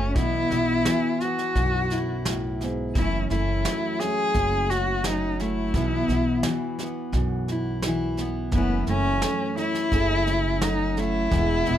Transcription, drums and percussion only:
0.16 kick, snare
0.51 snare
0.85 snare
1.20 snare
1.38 snare
1.55 kick, snare
1.90 snare
2.25 snare
2.61 snare
2.95 kick, snare
3.30 snare
3.65 snare
4.00 snare
4.34 kick, snare
4.70 snare
5.04 snare
5.40 snare
5.74 kick, snare
6.09 snare
6.43 snare
6.79 snare
7.13 kick, snare
7.48 snare
7.82 snare
8.17 snare
8.52 kick, snare
8.87 snare
9.22 snare
9.57 snare
9.74 snare
9.92 kick, snare
10.27 snare
10.61 snare
10.97 snare
11.31 kick, snare
11.66 snare

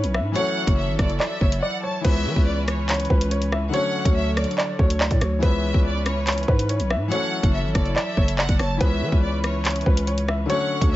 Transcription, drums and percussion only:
0.04 closed hi-hat
0.14 cross-stick
0.36 closed hi-hat
0.67 kick, closed hi-hat
0.99 kick, cross-stick, closed hi-hat
1.10 closed hi-hat
1.20 clap
1.41 kick
1.52 closed hi-hat
2.05 kick, closed hi-hat, crash
2.36 kick
2.68 cross-stick, closed hi-hat
2.89 clap, closed hi-hat
2.94 closed hi-hat
3.00 closed hi-hat
3.05 closed hi-hat
3.10 kick
3.21 closed hi-hat
3.31 closed hi-hat
3.42 closed hi-hat
3.52 cross-stick
3.74 closed hi-hat
4.05 kick, closed hi-hat
4.37 cross-stick, closed hi-hat
4.44 closed hi-hat
4.51 closed hi-hat
4.58 clap
4.79 kick
4.90 closed hi-hat
5.00 clap
5.11 kick, closed hi-hat
5.21 cross-stick, closed hi-hat
5.43 kick, closed hi-hat
5.74 kick
6.06 cross-stick, closed hi-hat
6.27 clap, closed hi-hat
6.32 closed hi-hat
6.38 closed hi-hat
6.43 closed hi-hat
6.48 kick
6.59 closed hi-hat
6.69 closed hi-hat
6.80 closed hi-hat
6.90 cross-stick
7.12 closed hi-hat
7.43 kick, closed hi-hat
7.75 kick, cross-stick, closed hi-hat
7.86 closed hi-hat
7.96 clap
8.17 kick
8.28 closed hi-hat
8.38 clap
8.49 kick, closed hi-hat
8.59 cross-stick, open hi-hat
8.81 kick, closed hi-hat
9.12 kick
9.44 cross-stick, closed hi-hat
9.65 clap, closed hi-hat
9.70 closed hi-hat
9.76 closed hi-hat
9.81 closed hi-hat
9.86 kick
9.97 closed hi-hat
10.07 closed hi-hat
10.18 closed hi-hat
10.28 cross-stick
10.50 closed hi-hat
10.81 kick, closed hi-hat

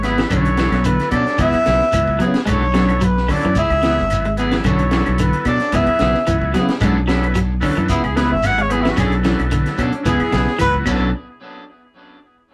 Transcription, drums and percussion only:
0.03 snare, closed hi-hat, shekere
0.18 snare, closed hi-hat
0.31 kick, closed hi-hat, claves, shekere
0.45 closed hi-hat
0.57 snare, closed hi-hat, shekere
0.72 snare, closed hi-hat, claves
0.84 closed hi-hat, shekere
1.00 snare, closed hi-hat
1.11 kick, closed hi-hat, claves, shekere
1.27 snare, closed hi-hat
1.38 kick, closed hi-hat, shekere
1.53 kick, closed hi-hat, claves
1.66 snare, closed hi-hat, shekere
1.81 snare
1.93 closed hi-hat, claves, shekere
2.08 kick
2.20 closed hi-hat, shekere
2.34 snare, closed hi-hat
2.47 kick, closed hi-hat, claves, shekere
2.74 snare, closed hi-hat, shekere
2.89 closed hi-hat, claves
3.01 closed hi-hat, shekere
3.17 snare
3.28 kick, open hi-hat, claves, shekere
3.43 closed hi-hat
3.55 kick, closed hi-hat, shekere
3.70 kick, closed hi-hat, claves
3.83 snare, closed hi-hat, shekere
3.98 snare
4.10 closed hi-hat, claves, shekere
4.25 closed hi-hat
4.37 closed hi-hat, shekere
4.51 snare, closed hi-hat
4.64 kick, closed hi-hat, claves, shekere
4.79 closed hi-hat
4.91 snare, closed hi-hat, shekere
5.06 closed hi-hat, claves
5.18 closed hi-hat, shekere
5.33 closed hi-hat
5.45 kick, closed hi-hat, claves, shekere
5.60 snare, closed hi-hat
5.72 kick, closed hi-hat, shekere
5.87 kick, closed hi-hat, claves
5.99 snare, closed hi-hat, shekere
6.14 snare
6.27 closed hi-hat, claves, shekere
6.42 kick
6.54 snare, closed hi-hat, shekere
6.69 snare, closed hi-hat
6.81 kick, closed hi-hat, claves, shekere
7.09 snare, closed hi-hat, shekere
7.23 closed hi-hat, claves
7.35 closed hi-hat, shekere
7.62 kick, open hi-hat, claves, shekere
7.77 closed hi-hat
7.89 kick, closed hi-hat, shekere
8.04 kick, closed hi-hat, claves
8.17 snare, closed hi-hat, shekere
8.43 snare, closed hi-hat, claves, shekere
8.58 closed hi-hat
8.70 closed hi-hat, shekere
8.85 snare, closed hi-hat
8.97 kick, closed hi-hat, claves, shekere
9.12 closed hi-hat
9.24 snare, closed hi-hat, shekere
9.39 closed hi-hat, claves
9.51 closed hi-hat, shekere
9.66 snare, closed hi-hat
9.78 kick, closed hi-hat, claves, shekere
9.93 closed hi-hat
10.05 kick, closed hi-hat, shekere
10.20 kick, closed hi-hat, claves
10.33 snare, closed hi-hat, shekere
10.47 snare
10.59 closed hi-hat, claves, shekere
10.74 kick
10.86 kick, crash, claves, shekere

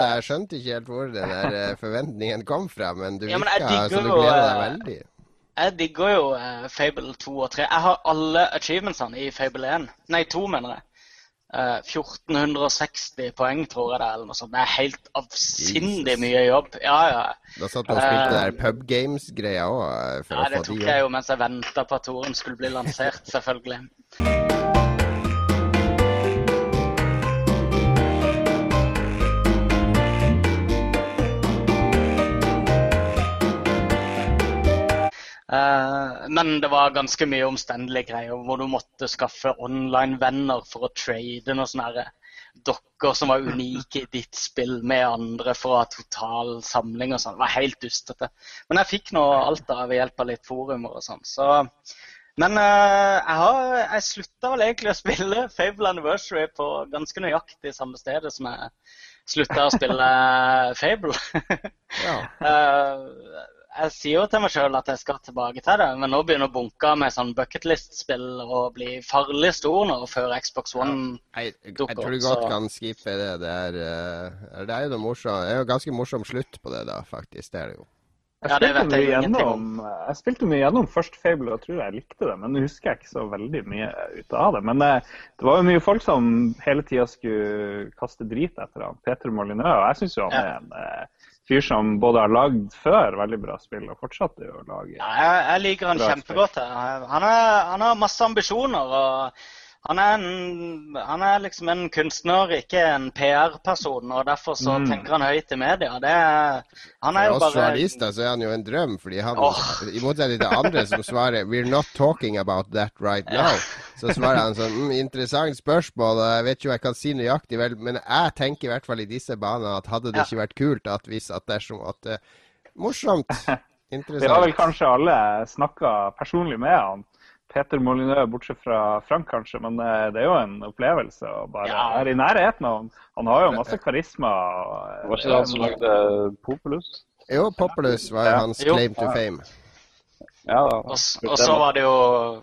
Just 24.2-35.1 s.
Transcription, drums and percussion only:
24.25 high conga, maracas
24.49 high bongo, high conga, high timbale, short guiro, maracas
24.74 high bongo, high conga, high timbale, short guiro, maracas
24.99 high bongo, high conga, high timbale, long guiro, claves, maracas
25.24 high bongo, high conga, maracas
25.49 high bongo, low bongo, high conga, high timbale, low timbale, short guiro, maracas
25.73 high bongo, high conga, high timbale, short guiro, claves, maracas
25.98 high bongo, high conga, high timbale, long guiro, maracas
26.23 maracas
26.48 high bongo, high conga, high timbale, short guiro, claves, maracas
26.73 high bongo, high conga, short guiro, maracas
26.98 high bongo, high conga, high timbale, long guiro, claves, maracas
27.22 high bongo, high conga, high timbale, maracas
27.47 high bongo, low bongo, high conga, low timbale, short guiro, maracas
27.72 high bongo, high conga, short guiro, maracas
27.96 high bongo, high conga, high timbale, long guiro, claves, maracas
28.21 maracas
28.46 high bongo, high conga, high timbale, short guiro, maracas
28.71 high bongo, high conga, high timbale, short guiro, maracas
28.95 high bongo, high conga, high timbale, long guiro, claves, maracas
29.20 high bongo, high conga, maracas
29.45 high bongo, low bongo, high conga, high timbale, low timbale, short guiro, maracas
29.69 high bongo, high conga, high timbale, short guiro, claves, maracas
29.94 high bongo, high timbale, long guiro, maracas
30.19 high conga, maracas
30.44 high bongo, high conga, high timbale, short guiro, claves, maracas
30.69 high bongo, high conga, short guiro, maracas
30.94 high bongo, high conga, high timbale, long guiro, claves, maracas
31.18 high bongo, high conga, high timbale, maracas
31.43 high bongo, high conga, low timbale, short guiro, maracas
31.68 low bongo, high conga, low timbale, short guiro, maracas
31.93 high bongo, high conga, high timbale, long guiro, claves, maracas
32.17 maracas
32.41 high bongo, high conga, high timbale, short guiro, maracas
32.66 high bongo, high conga, high timbale, short guiro, maracas
32.91 high bongo, high conga, high timbale, long guiro, claves, maracas
33.16 high bongo, high conga, maracas
33.41 high bongo, low bongo, high conga, high timbale, low timbale, short guiro, maracas
33.66 high bongo, high conga, high timbale, short guiro, claves, maracas
33.90 high bongo, high conga, high timbale, long guiro, maracas
34.15 high conga, maracas
34.39 high bongo, high conga, high timbale, short guiro, claves, maracas
34.64 high bongo, high conga, short guiro, maracas
34.89 high bongo, high conga, high timbale, long guiro, claves, maracas

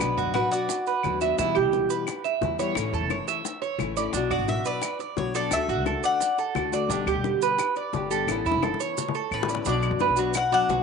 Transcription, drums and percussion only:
0.00 high bongo, claves, maracas
0.18 maracas
0.35 high bongo, claves, maracas
0.52 high bongo, maracas
0.69 high bongo, maracas
0.86 high bongo, maracas
1.03 high bongo, low bongo, claves, maracas
1.21 high bongo, maracas
1.39 high bongo, maracas
1.55 claves, maracas
1.73 high bongo, maracas
1.90 high bongo, maracas
2.07 high bongo, claves, maracas
2.25 high bongo, maracas
2.42 high bongo, low bongo, maracas
2.58 high bongo, maracas
2.75 high bongo, claves, maracas
2.94 maracas
3.10 high bongo, claves, maracas
3.27 high bongo, maracas
3.45 high bongo, maracas
3.62 high bongo, maracas
3.79 high bongo, low bongo, claves, maracas
3.96 high bongo, maracas
4.13 high bongo, maracas
4.31 claves, maracas
4.48 high bongo, maracas
4.65 high bongo, maracas
4.82 high bongo, claves, maracas
4.99 high bongo, maracas
5.17 high bongo, low bongo, maracas
5.34 high bongo, maracas
5.51 high bongo, claves, maracas
5.69 maracas
5.86 high bongo, claves, maracas
6.03 high bongo, maracas
6.21 high bongo, maracas
6.38 high bongo, maracas
6.55 high bongo, low bongo, claves, maracas
6.73 high bongo, maracas
6.90 high bongo, maracas
7.07 claves, maracas
7.24 high bongo, maracas
7.42 high bongo, maracas
7.59 high bongo, claves, maracas
7.76 high bongo, maracas
7.93 high bongo, low bongo, maracas
8.11 high bongo, maracas
8.28 high bongo, claves, maracas
8.46 maracas
8.51 high bongo
8.62 high bongo, claves, maracas
8.74 high bongo
8.80 maracas
8.98 low bongo, maracas
9.08 low bongo
9.14 maracas
9.32 claves, maracas
9.43 low bongo
9.49 maracas
9.55 low bongo
9.65 high bongo, maracas
9.82 claves, maracas
9.99 high bongo, maracas
10.16 maracas
10.34 high bongo, claves, maracas
10.52 maracas
10.69 high bongo, low bongo, maracas

